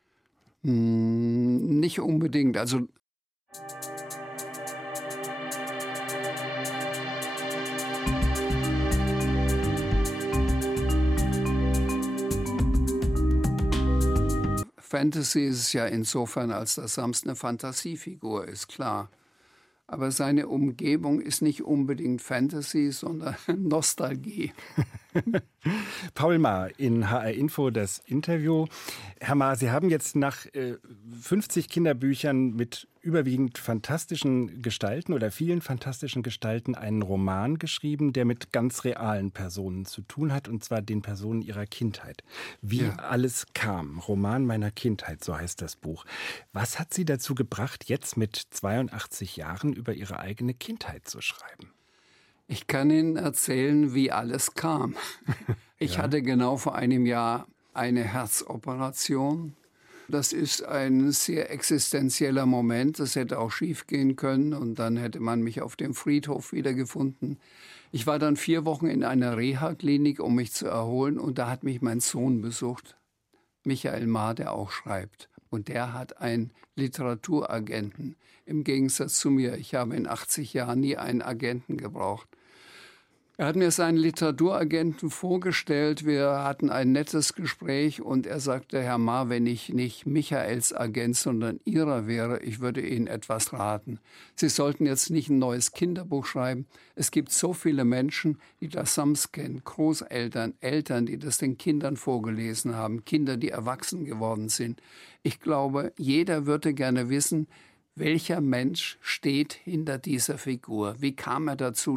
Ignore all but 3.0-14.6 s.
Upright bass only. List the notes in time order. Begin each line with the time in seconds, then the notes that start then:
8.06 C2
8.21 C2
8.50 C2
8.91 C2
9.63 G1
9.91 G1
10.33 C2
10.48 C2
10.76 C2
11.17 C2
12.31 G1
12.59 C2
12.74 C2
13.02 C2
13.44 C2
14.15 G1
14.44 G1